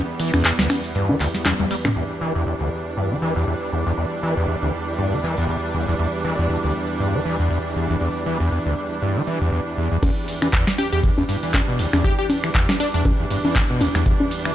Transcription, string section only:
Already playing: E2 E3 G3 B3
1.96 E2 E3 G3 D4
10.03 E2 E3 G3 D4

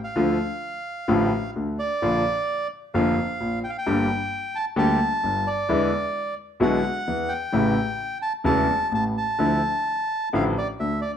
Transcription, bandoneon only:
0.04 F5
1.79 D5
2.94 F5
3.64 G5
3.70 F5
3.78 G5
4.55 A5
4.78 A5
5.47 D5
6.62 F#5
7.29 G5
8.22 A5
8.46 A5
8.94 A5
9.17 A5
10.35 F5
10.58 D5
10.80 E5
11.01 D5

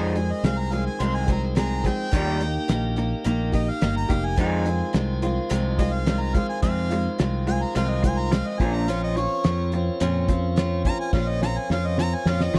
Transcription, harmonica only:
0.02 D#5
0.17 G#5
0.31 D#5
0.45 F5
0.59 A#5
0.73 F5
0.86 G#5
1.01 C6
1.16 G#5
1.31 A#5
1.59 A#5
1.87 G5
3.54 D#5
3.70 F5
3.97 A#5
4.11 F5
4.25 G#5
4.41 G#5
5.79 D#5
5.93 F5
6.21 A#5
6.34 F5
6.49 G#5
6.63 F5
7.48 G#5
7.62 A#5
7.76 F5
7.89 D#5
8.05 G#5
8.19 A#5
8.32 F5
8.47 D#5
8.60 G#5
8.74 A#5
8.90 F5
9.04 D#5
9.17 C#5
10.86 A#5
11.00 G#5
11.14 F5
11.29 D#5
11.42 A#5
11.58 G#5
11.72 F5
11.87 D#5
11.99 A#5
12.15 G#5
12.29 F5
12.43 D#5

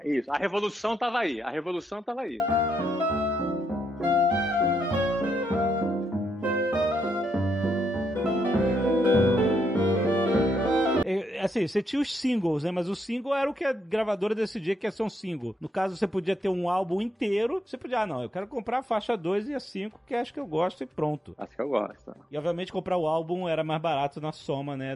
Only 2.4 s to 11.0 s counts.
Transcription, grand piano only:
2.48 D#2
2.79 F#3 C#4 D#4
3.09 D2
3.39 E3 F#3 C4 D4
3.69 C#2
4.00 F3 C4 C#4
4.31 G#1
4.61 F3 C4 C#4
4.90 A#1
5.21 G#3 A#3 C#4
5.50 D#2 G3
5.81 G3 C4 C#4 D#4 F4
6.12 G#2
6.42 G#3 C4 F4
6.72 D#2
7.03 G#3 C4 F4
7.34 G2
7.63 G3 B3 F4
7.94 D2
8.24 G3 B3 F4
8.54 C2
8.84 B3 C4 E4
9.14 G1 B2
9.44 B3 C4 E4
9.75 G2
10.04 G3 A#3 F4
10.34 C2
10.64 A#3 C4 E4
10.94 F2 F3

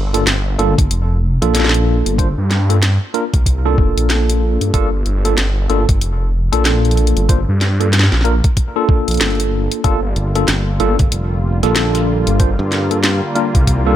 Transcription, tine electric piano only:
0.14 A#3 D4 F4 A4
0.59 A#3 D4 F4 A4
1.42 A#3 D4 F4 A4
2.18 A#3 D4 F4 C5
2.70 A#3 D4 F4 A4
3.14 A#3 D4 F4 A#4
3.65 A#3 D4 F4 A4
4.74 A#3 D4 F4 A4
5.25 A#3 D4 F4 A4
5.69 A#3 D4 F4 A4
6.52 A#3 D4 F4 A4
7.29 A#3 D4 F4 C5
7.80 A#3 D4 F4 A4
8.25 A#3 D4 F4 A#4
8.76 A#3 D4 F4 A4
9.84 A#3 D4 F4 A4
10.36 A#3 D4 F4 A4
10.80 A#3 D4 F4 A4
11.63 A#3 D4 F4 A4
12.40 A#3 D4 F4 C5
12.91 A#3 D4 F4 A4
13.35 A#3 D4 F4 A#4
13.87 A#3 D4 F4 A4

